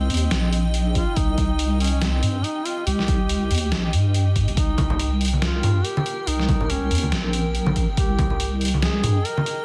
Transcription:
Already playing: duduk C4, ambient pad D#5 G5
0.10 wobble bass D#2, closed hi-hat
0.14 closed hi-hat
0.17 closed hi-hat
0.31 wobble bass A#1, snare, closed hi-hat
0.53 closed hi-hat
0.74 closed hi-hat
0.95 duduk F4, kick, closed hi-hat
1.16 wobble bass C2, duduk D#4, kick, closed hi-hat
1.38 kick, closed hi-hat
1.59 closed hi-hat
1.80 duduk C#4, closed hi-hat
1.84 closed hi-hat
1.87 closed hi-hat
2.02 duduk C4, snare, closed hi-hat
2.23 wobble bass G2, closed hi-hat
2.44 duduk D#4, closed hi-hat
2.65 duduk F4, closed hi-hat
2.86 wobble bass C2, duduk G4, closed hi-hat
2.99 snare
3.08 kick, closed hi-hat
3.29 closed hi-hat
3.51 wobble bass D#2, closed hi-hat
3.55 closed hi-hat
3.58 closed hi-hat
3.72 wobble bass A#1, snare, closed hi-hat
3.93 wobble bass G2, closed hi-hat
4.14 closed hi-hat
4.36 kick, closed hi-hat
4.48 wobble bass C2, closed hi-hat
4.57 wobble bass C2, duduk D#4, ambient pad A#4, kick, closed hi-hat
4.78 kick, closed hi-hat, high conga
4.90 low conga
4.99 closed hi-hat
5.21 closed hi-hat
5.25 closed hi-hat
5.28 closed hi-hat
5.33 high conga
5.42 duduk F4, snare, closed hi-hat
5.63 wobble bass G2, closed hi-hat, low conga
5.85 duduk G4, closed hi-hat
5.97 high conga
6.06 closed hi-hat
6.27 wobble bass C2, duduk D#4, closed hi-hat
6.40 snare
6.49 kick, closed hi-hat, high conga
6.61 low conga
6.70 duduk C#4, closed hi-hat
6.91 wobble bass D#2, closed hi-hat
6.95 closed hi-hat
6.98 closed hi-hat
7.03 high conga
7.12 wobble bass A#1, duduk C4, snare, closed hi-hat
7.33 closed hi-hat
7.55 closed hi-hat
7.66 high conga
7.76 kick, closed hi-hat
7.97 wobble bass C2, duduk G4, ambient pad D#5, kick, closed hi-hat
8.19 kick, closed hi-hat, high conga
8.30 low conga
8.40 closed hi-hat
8.61 closed hi-hat
8.65 closed hi-hat
8.68 closed hi-hat
8.74 high conga
8.82 duduk G#4, snare, closed hi-hat
9.03 wobble bass G2, closed hi-hat, low conga
9.25 duduk A#4, closed hi-hat
9.37 high conga
9.46 closed hi-hat

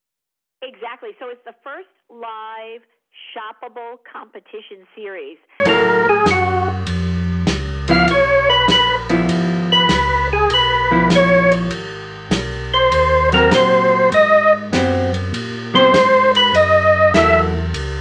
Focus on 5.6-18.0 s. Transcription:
5.65 tonewheel organ A2 A#4, hollow-body jazz guitar F#3 A#3 E4 A4, ride
6.09 tonewheel organ G#4
6.25 tonewheel organ F#2, snare, hi-hat pedal, ride
6.31 tonewheel organ F#4
6.87 tonewheel organ F2, ride
7.46 tonewheel organ C#2, snare, hi-hat pedal, ride
7.88 hollow-body jazz guitar F3 B3 E4, tonewheel organ F5, ride
8.07 tonewheel organ B1, ride
8.11 tonewheel organ C#5
8.50 tonewheel organ B4
8.67 tonewheel organ A#1, snare, hi-hat pedal, ride
8.72 tonewheel organ B4
9.09 hollow-body jazz guitar F3 B3 E4, ride
9.29 tonewheel organ G#1, ride
9.72 tonewheel organ B4
9.88 tonewheel organ C#2, snare, hi-hat pedal, ride
10.33 tonewheel organ G#4
10.48 tonewheel organ B1, ride
10.54 tonewheel organ B4
10.91 hollow-body jazz guitar F3 B3 E4
11.09 tonewheel organ A#1, snare, hi-hat pedal, ride
11.15 tonewheel organ C#5
11.52 ride
11.70 tonewheel organ G#1, ride
12.30 tonewheel organ B1, snare, hi-hat pedal, ride
12.74 tonewheel organ C5
12.91 tonewheel organ D#2, ride
13.32 hollow-body jazz guitar F#3 C4, tonewheel organ A#4, ride
13.51 tonewheel organ A#2 C5, snare, hi-hat pedal, ride
14.12 tonewheel organ G#2 D#5, ride
14.72 tonewheel organ F#2, hollow-body jazz guitar F#3 B3 C4, snare, hi-hat pedal, ride
15.14 ride
15.32 tonewheel organ A#2, ride
15.74 hollow-body jazz guitar F#3 B3 C4, tonewheel organ C5
15.93 tonewheel organ G#2, snare, hi-hat pedal, ride
16.35 tonewheel organ B4, ride
16.53 tonewheel organ F#2 D#5, ride
17.14 tonewheel organ E2 E5, hollow-body jazz guitar F#3 A#3 E4 A4, snare, hi-hat pedal, ride
17.74 tonewheel organ C#2, ride

